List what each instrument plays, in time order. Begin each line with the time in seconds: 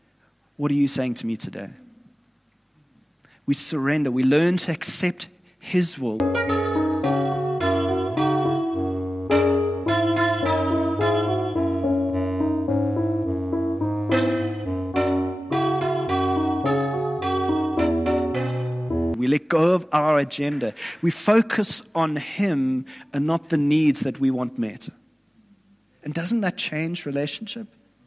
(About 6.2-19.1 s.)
Already playing: bass clarinet F#2, sitar G#4
6.20 grand piano C#4
6.35 sitar A#4
6.47 bass clarinet F#2, sitar G#4
6.75 grand piano D#4
7.03 bass clarinet C#3, grand piano C#4, sitar F#4
7.32 grand piano F#4
7.60 bass clarinet F#2, sitar E4
7.88 grand piano F#4
8.16 bass clarinet C#3, grand piano D#4, sitar F#4
8.45 grand piano E4
8.73 bass clarinet F#2
9.29 bass clarinet F#2, sitar C#4, grand piano G#4
9.86 bass clarinet G#2, grand piano E4, sitar E4
10.16 sitar E4
10.42 bass clarinet F#2, grand piano C#4, sitar D#4
10.70 grand piano E4
10.98 bass clarinet G#2, sitar E4, grand piano G#4
11.28 grand piano F#4
11.55 bass clarinet F#2, grand piano E4
11.84 grand piano C#4
12.12 bass clarinet F#2
12.40 grand piano D#4
12.68 bass clarinet G#2, grand piano C#4
12.96 grand piano E4
13.25 bass clarinet F#2
13.52 grand piano E4
13.81 bass clarinet G#2, grand piano D#4
14.09 sitar B3, grand piano E4
14.38 bass clarinet G#2
14.65 bass clarinet F#2
14.93 bass clarinet F#2, sitar C#4, grand piano F#4
15.50 bass clarinet C#3, grand piano E4, sitar F#4
15.80 sitar E4, grand piano F#4
16.07 bass clarinet F#2, sitar F#4
16.36 grand piano D#4
16.63 bass clarinet C#3, grand piano C#4, sitar G#4
16.93 grand piano F#4
17.19 bass clarinet F#2, sitar F#4
17.49 grand piano D#4
17.77 bass clarinet E2, sitar C#4, grand piano E4
18.06 sitar C#4, grand piano F#4
18.33 bass clarinet B2, sitar B3
18.90 bass clarinet E2, grand piano E4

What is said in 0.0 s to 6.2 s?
what are you saying to me today? We surrender. We learn to accept His will.